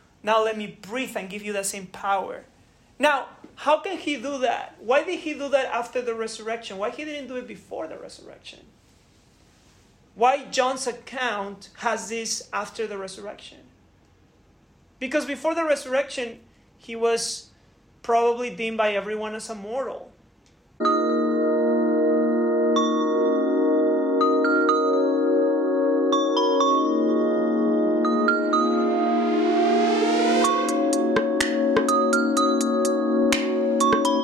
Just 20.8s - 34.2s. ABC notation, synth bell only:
X:1
M:4/4
L:1/8
Q:1/4=125
K:Ebm
V:1 name="Synth bell"
e'8 | d'6 e' f' | e'6 d' c' | d'6 e' f' |
e'8 | d'6 e' f' | e'6 d' c' |]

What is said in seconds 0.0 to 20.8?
Now let me breathe and give you the same power. Now, how can he do that? Why did he do that after the resurrection? Why he didn't do it before the resurrection? Why John's account has this after the resurrection? Because before the resurrection, he was probably deemed by everyone as a mortal.